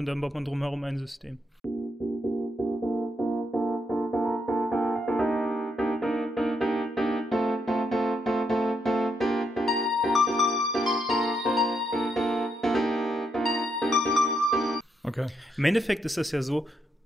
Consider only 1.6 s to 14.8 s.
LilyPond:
<<
  \new Staff \with { instrumentName = "Synth bell" } { \time 4/4 \key g \minor \tempo 4 = 127 r1 | r1 | r1 | r1 |
r4 bes''4 d'''8 d'''4 c'''8 | bes''4 bes''4. r4. | r4 bes''4 d'''8 d'''4. | }
  \new Staff \with { instrumentName = "Grand piano" } { \time 4/4 \key g \minor << { r1 | r4. bes''8 a''8 g''8 f''8 ees''8 | r1 | r1 |
r1 | r1 | r1 | } \\ { <bes d' f' g'>8 r16 <bes d' f' g'>16 r16 <bes d' f' g'>8 r16 <bes d' f' g'>16 r16 <bes d' f' a'>8 r16 <bes d' f' bes'>8 r16 | <bes d' f' a'>8 r16 <bes d' f' a'>16 r16 <bes d' f' a'>8 r16 <bes d' f' a'>16 r16 <bes d' f' a'>8 r16 <bes d' f' a'>16 <bes d' ees' g'>8~ | <bes d' ees' g'>8 r16 <bes d' ees' g'>16 r16 <bes d' ees' bes'>8 r16 <bes d' ees' bes'>16 r16 <bes d' ees' g'>8 r16 <bes d' ees' g'>8 r16 | <a c' f' a'>8 r16 <a c' f' a'>16 r16 <a c' f' a'>8 r16 <a c' f' a'>16 r16 <a c' f' a'>8 r16 <a c' f' a'>8 r16 |
<bes d' f' g'>8 r16 <bes d' f' g'>8 r8 <bes d' f' g'>16 r16 <bes d' f' g'>8 r8 <bes d' f' g'>8 r16 | <bes d' f' a'>8 r16 <bes d' f' c''>8 r8 <bes d' f' a'>16 r16 <bes d' f' a'>8 r8 <bes d' f' a'>16 <bes d' ees' g'>8~ | <bes d' ees' g'>8 r16 <bes d' ees' f'>8 r8 <bes d' ees' g'>16 r16 <bes d' ees' g'>8 r8 <bes d' ees' g'>8 r16 | } >> }
>>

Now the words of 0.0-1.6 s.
und dann baut man drumherum ein System.